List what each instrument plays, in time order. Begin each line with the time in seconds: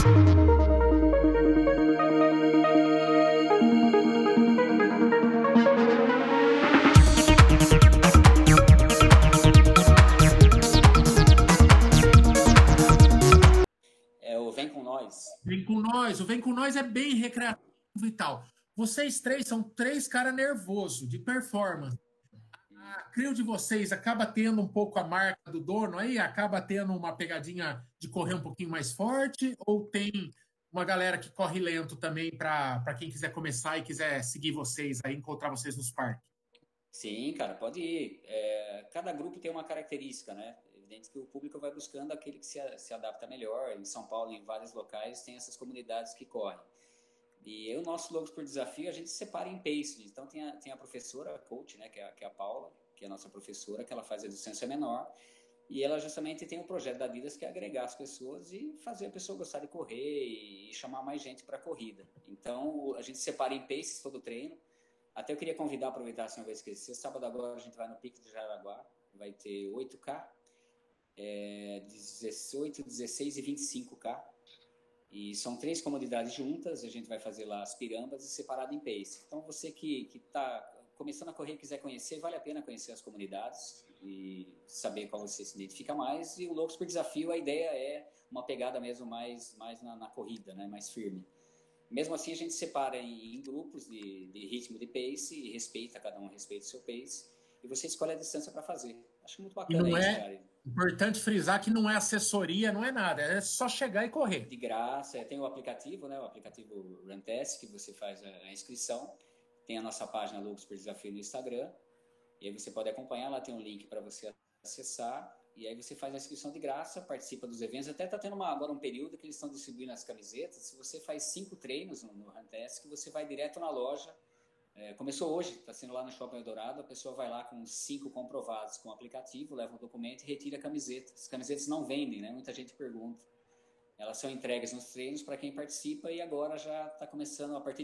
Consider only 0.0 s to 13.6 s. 0.05 ambient pad D#4, synth drone D#4 A#4, analog synth lead A#4, sub drop
0.16 analog synth lead D#4
0.26 analog synth lead D#4, closed hi-hat
0.37 analog synth lead D#4, ambient pad A#4 F5, closed hi-hat
0.48 analog synth lead A#4, closed hi-hat
0.59 analog synth lead D#4, closed hi-hat
0.69 analog synth lead D#4, closed hi-hat
0.80 analog synth lead A#4, closed hi-hat
0.91 analog synth lead D#4, closed hi-hat
1.02 analog synth lead D#4, closed hi-hat
1.13 analog synth lead C#5, closed hi-hat
1.23 analog synth lead D#4, closed hi-hat
1.34 analog synth lead A#4, closed hi-hat
1.45 analog synth lead D#4, closed hi-hat
1.56 analog synth lead D#4, closed hi-hat
1.67 analog synth lead C#5, closed hi-hat
1.77 analog synth lead D#4, closed hi-hat
1.88 analog synth lead D#4, closed hi-hat
1.99 analog synth lead D#5, closed hi-hat
2.10 analog synth lead D#4, closed hi-hat
2.21 analog synth lead D#5, closed hi-hat
2.31 analog synth lead D#4, closed hi-hat
2.42 analog synth lead D#4, closed hi-hat
2.53 analog synth lead D#4, closed hi-hat
2.64 analog synth lead D#5, closed hi-hat
2.75 analog synth lead D#4, closed hi-hat
2.85 analog synth lead D#5, closed hi-hat
2.96 closed hi-hat
3.07 closed hi-hat
3.18 closed hi-hat
3.29 closed hi-hat
3.39 closed hi-hat
3.50 analog synth lead G#4, closed hi-hat, riser
3.61 analog synth lead A#3, closed hi-hat
3.72 analog synth lead A#3, closed hi-hat
3.82 analog synth lead A#3, closed hi-hat
3.93 analog synth lead G#4, closed hi-hat
4.04 analog synth lead A#3, closed hi-hat
4.15 analog synth lead A#3, closed hi-hat
4.26 analog synth lead G#4, closed hi-hat
4.36 analog synth lead A#3, closed hi-hat
4.47 analog synth lead A#3, closed hi-hat
4.58 analog synth lead B4, closed hi-hat
4.69 analog synth lead A#3, closed hi-hat
4.80 analog synth lead G#4, closed hi-hat
4.90 analog synth lead A#3, closed hi-hat
5.01 analog synth lead A#3, closed hi-hat
5.12 analog synth lead A#4, closed hi-hat
5.23 analog synth lead A#3, closed hi-hat
5.33 analog synth lead A#3, closed hi-hat
5.44 analog synth lead C#5, closed hi-hat
5.55 analog synth lead A#3, wobble bass A#3, closed hi-hat
5.66 analog synth lead C#5, closed hi-hat
5.77 wobble bass G#3, analog synth lead A#3, closed hi-hat
5.88 wobble bass G#3, analog synth lead A#3, closed hi-hat
5.98 analog synth lead A#3, closed hi-hat
6.09 analog synth lead B4, closed hi-hat
6.20 analog synth lead A#3, closed hi-hat
6.31 analog synth lead A#4, closed hi-hat
6.41 closed hi-hat
6.63 snare
6.74 snare
6.85 snare
6.95 acid bass D#3, synth drone D#4 A#4, analog synth lead A#4, kick, closed hi-hat, crash, high woodblock
7.06 analog synth bass D#1, analog synth lead D#4, closed hi-hat
7.17 acid bass A#3, analog synth lead D#4, open hi-hat
7.28 analog synth bass D#1, analog synth lead D#4, acid bass D#4, closed hi-hat
7.39 analog synth lead A#4, kick, clap, closed hi-hat, high woodblock
7.49 analog synth bass D#1, acid bass D#3, analog synth lead D#4, closed hi-hat
7.60 acid bass D#3, analog synth lead D#4, open hi-hat
7.71 analog synth bass D#1, acid bass D#3, analog synth lead A#4, closed hi-hat
7.82 acid bass D#4, analog synth lead D#4, kick, closed hi-hat, high woodblock
7.92 analog synth bass D#1, analog synth lead D#4, closed hi-hat
8.03 acid bass F3, analog synth lead C#5, clap, open hi-hat
8.14 analog synth bass D#2, analog synth lead D#4, closed hi-hat, high woodblock
8.25 analog synth lead A#4, kick, clap, closed hi-hat
8.36 analog synth lead D#4, closed hi-hat
8.46 analog synth bass D#1, acid bass D#3, analog synth lead D#4, open hi-hat
8.57 analog synth bass D#1, analog synth lead C#5, closed hi-hat, high woodblock
8.68 acid bass D#3, analog synth lead D#4, kick, closed hi-hat
8.79 analog synth bass D#1, analog synth lead D#4, closed hi-hat
8.90 acid bass A#3, analog synth lead D#5, open hi-hat
9.00 analog synth bass D#1, wobble bass A#3, analog synth lead D#4, acid bass D#4, closed hi-hat, high woodblock
9.11 analog synth lead D#5, kick, clap, closed hi-hat
9.22 analog synth bass D#1, acid bass D#3, analog synth lead D#4, closed hi-hat
9.33 acid bass D#3, analog synth lead D#4, open hi-hat, high woodblock
9.44 analog synth bass D#1, acid bass D#3, analog synth lead D#4, closed hi-hat
9.54 acid bass D#4, analog synth lead D#5, kick, closed hi-hat
9.65 analog synth bass D#1, analog synth lead D#4, closed hi-hat
9.76 acid bass F3, wobble bass F#3, analog synth lead D#5, open hi-hat, high woodblock
9.87 analog synth bass D#2, closed hi-hat
9.98 kick, clap, closed hi-hat
10.08 closed hi-hat
10.19 analog synth bass D#1, acid bass D#3, open hi-hat, high woodblock
10.30 analog synth bass D#1, closed hi-hat
10.41 acid bass D#3, analog synth lead G#4, synth drone F5, kick, closed hi-hat
10.52 analog synth bass D#1, analog synth lead A#3, closed hi-hat, high woodblock
10.62 analog synth lead A#3, acid bass A#3, open hi-hat
10.73 analog synth bass D#1, analog synth lead A#3, acid bass D#4, closed hi-hat
10.84 analog synth lead G#4, kick, clap, closed hi-hat
10.95 analog synth bass D#1, acid bass D#3, analog synth lead A#3, closed hi-hat, high woodblock
11.05 acid bass D#3, analog synth lead A#3, open hi-hat
11.16 analog synth bass D#1, acid bass D#3, analog synth lead G#4, closed hi-hat
11.27 analog synth lead A#3, acid bass D#4, kick, closed hi-hat
11.38 analog synth bass D#1, analog synth lead A#3, closed hi-hat, high woodblock
11.49 acid bass F3, analog synth lead B4, clap, open hi-hat
11.59 analog synth bass D#2, analog synth lead A#3, closed hi-hat
11.70 analog synth lead G#4, kick, clap, closed hi-hat, high woodblock
11.81 analog synth lead A#3, closed hi-hat
11.92 analog synth bass D#1, acid bass D#3, analog synth lead A#3, open hi-hat
12.03 analog synth bass D#1, analog synth lead A#4, closed hi-hat
12.13 acid bass D#3, analog synth lead A#3, kick, closed hi-hat, high woodblock
12.24 analog synth bass D#1, analog synth lead A#3, closed hi-hat
12.35 acid bass A#3, analog synth lead C#5, open hi-hat
12.46 analog synth bass D#1, wobble bass A#3, analog synth lead A#3, acid bass D#4, closed hi-hat
12.57 analog synth lead A#4, kick, clap, closed hi-hat, high woodblock
12.67 analog synth bass D#1, acid bass D#3, wobble bass G#3, analog synth lead A#3, closed hi-hat
12.78 acid bass D#3, wobble bass G#3, analog synth lead A#3, open hi-hat
12.89 analog synth bass D#1, acid bass D#3, analog synth lead A#3, high woodblock
13.00 acid bass D#4, analog synth lead A#4, kick, closed hi-hat
13.10 analog synth bass D#1, analog synth lead A#3, closed hi-hat
13.21 acid bass C#3, analog synth lead F#4, open hi-hat
13.32 analog synth bass D#2, acid bass D#3, closed hi-hat, high woodblock
13.43 acid bass D#3, kick, clap, closed hi-hat
13.54 closed hi-hat